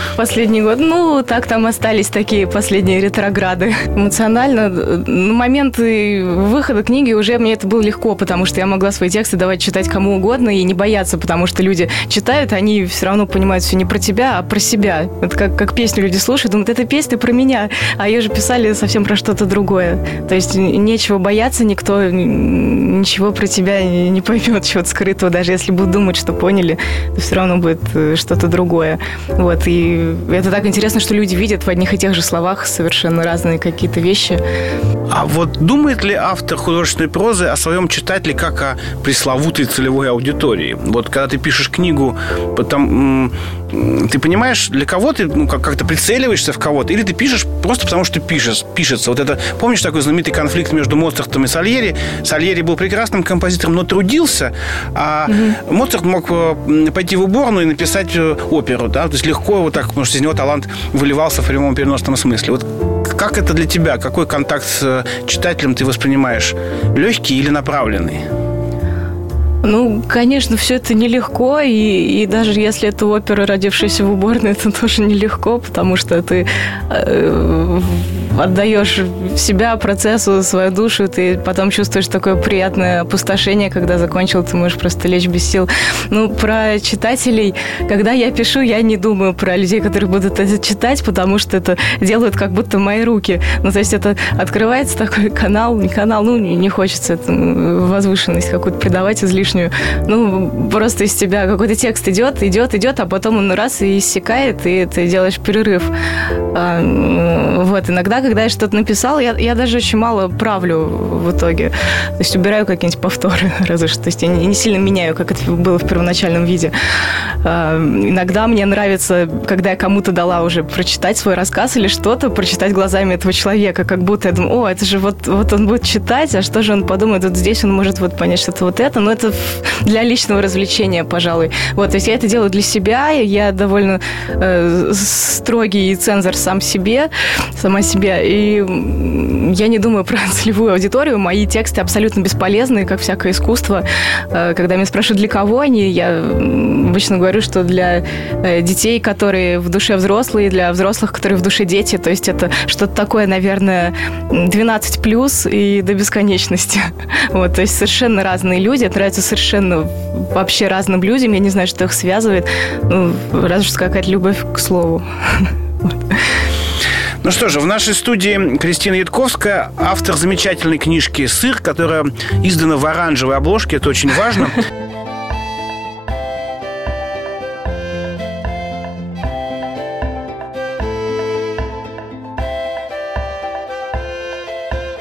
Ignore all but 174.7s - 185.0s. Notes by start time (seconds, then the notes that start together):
Already playing: A2 A4 C5
174.79 A3 E4 C5 E5 A5
174.89 C5 E5 G5 A5
174.93 E4 C5
175.05 C4 E4 A4 C5 D5 E5 G5 A5
175.18 bombo rim
175.30 A3 E4 C5 E5 A5, bombo rim, bombo low
175.45 E4 C5 A5
175.58 E4 A4 C5 E5 A5
175.70 bombo rim
175.85 A3 E4 C5 E5 A5
175.97 E4 C5 A5
176.08 C3 E4 G4 C5 E5 G5, bombo rim, bombo low
176.35 E4 C5 E5 G5
176.48 E4 C5 G5
176.61 E4 G4 C5 D5 E5 G5
176.87 E4 C5 E5 G5, bombo rim, bombo low
177.00 E4 C5 G5
177.14 E4 G4 C5 E5 G5, bombo rim
177.26 bombo rim
177.40 E4 G4 C5 E5 G5
177.54 E4 C5 G5
177.65 F2 F4 A4 C5 F5, bombo rim, bombo low
177.92 F3 A4 C5 F5
178.04 C5 F5, bombo rim
178.18 A3 A4 C5 E5 F5
178.44 F3 A4 C5 F5, bombo rim, bombo low
178.59 C5 F5
178.71 C4 A4 C5 F5, bombo rim
178.84 bombo rim
178.97 F3 A4 C5 F5
179.11 C5 F5
179.15 E5 G5
179.23 C3 E4 G4 C5 E5 G5, bombo rim, bombo low
179.49 C4 E4 C5 E5 G5
179.62 E4 C5 G5, bombo rim
179.75 E4 G4 A4 C5 D5 E5 G5
180.02 C4 E4 C5 E5 G5, bombo rim, bombo low
180.15 E4 C5 G5
180.28 E4 G4 C5 E5 G5, bombo rim
180.41 bombo rim
180.54 C4 E4 G4 C5 E5 G5
180.68 E4 C5 G5
180.80 A2 E4 A4 C5 E5 A5, bombo rim, bombo low
180.94 bombo rim
181.06 C4 E4 C5 E5 A5, bombo rim
181.19 E4 C5 A5, bombo rim
181.34 E4 A4 C5 E5 A5
181.46 bombo rim
181.58 C4 E4 C5 E5 A5, bombo rim, bombo low
181.72 E4 C5 A5, bombo rim
181.84 E4 A4 C5 E5 A5
181.98 bombo rim
182.10 C4 E4 C5 E5 A5
182.24 E4 C5 A5, bombo rim
182.37 E4 G4 C5 E5 G5, bombo rim, bombo low
182.63 E4 C5 E5 G5
182.77 E4 C5 G5, bombo rim
182.89 E4 G4 C5 D5 E5 G5
183.15 E4 C5 E5 G5, bombo rim, bombo low
183.29 E4 C5 G5
183.42 E4 G4 C5 E5 G5, bombo rim
183.55 bombo rim
183.68 E4 G4 C5 E5 G5
183.82 E4 C5 G5
183.94 F4 A4 C5 F5, bombo rim, bombo low
184.20 A4 C5 F5
184.33 C5 F5, bombo rim
184.45 A4 C5 E5 F5
184.71 F4 A4 C5 F5, bombo rim, bombo low
184.86 C5
184.97 A4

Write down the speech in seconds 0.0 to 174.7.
Последний год. Ну, так там остались такие последние ретрограды. Эмоционально, на момент выхода книги уже мне это было легко, потому что я могла свои тексты давать читать кому угодно и не бояться, потому что люди читают, они все равно понимают все не про тебя, а про себя. Это как, как песню люди слушают, думают, это песня про меня, а ее же писали совсем про что-то другое. То есть нечего бояться, никто ничего про тебя не поймет, чего-то скрытого, даже если будут думать, что поняли, то все равно будет э, что-то другое. Вот, и это так интересно, что люди видят в одних и тех же словах совершенно разные какие-то вещи. А вот думает ли автор художественной прозы о своем читателе как о пресловутой целевой аудитории? Вот когда ты пишешь книгу, потом, ты понимаешь, для кого ты ну, как- как-то прицеливаешься в кого-то, или ты пишешь просто потому, что пишешь, пишется. Вот это, помнишь такой знаменитый конфликт между Моцартом и Сальери? Сальери был прекрасным композитором, но трудился, а Моцарт мог э, пойти в уборную и написать э, оперу, да, то есть легко вот так, потому что из него талант выливался в прямом переносном смысле. Вот как это для тебя? Какой контакт с э, читателем ты воспринимаешь? Легкий или направленный? Ну, конечно, все это нелегко, и, и даже если это опера, родившаяся в уборной, это тоже нелегко, потому что ты э, отдаешь себя процессу, свою душу, ты потом чувствуешь такое приятное опустошение, когда закончил, ты можешь просто лечь без сил. Ну, про читателей, когда я пишу, я не думаю про людей, которые будут это читать, потому что это делают как будто мои руки. Ну, то есть это открывается такой канал, не канал, ну, не хочется это, ну, возвышенность какую-то придавать излишнюю. Ну, просто из тебя какой-то текст идет, идет, идет, а потом он раз и иссякает, и ты делаешь перерыв. А, Вот, иногда, когда я что-то написала, я, я даже очень мало правлю в итоге. То есть убираю какие-нибудь повторы, разве что. То есть я не, не сильно меняю, как это было в первоначальном виде. А, Иногда мне нравится, когда я кому-то дала уже прочитать свой рассказ или что-то, прочитать глазами этого человека, как будто я думаю, о, это же вот, вот он будет читать, а что же он подумает, вот здесь он может вот понять что-то вот это, но это для личного развлечения, пожалуй. Вот, то есть я это делаю для себя, я довольно э, строгий цензор сам себе, сама себе, и я не думаю про целевую аудиторию, мои тексты абсолютно бесполезны, как всякое искусство. Э, Когда меня спрашивают, для кого они, я обычно говорю, что для э, детей, которые в душе взрослые, для взрослых, которые в душе дети, то есть это что-то такое, наверное, 12 плюс и до бесконечности. Вот, то есть совершенно разные люди, это нравится совершенно вообще разным людям, я не знаю, что их связывает, ну, разве что какая-то любовь к слову. Ну что же, в нашей студии Кристина Ятковская, автор замечательной книжки «Сыр», которая издана в оранжевой обложке. Это очень важно.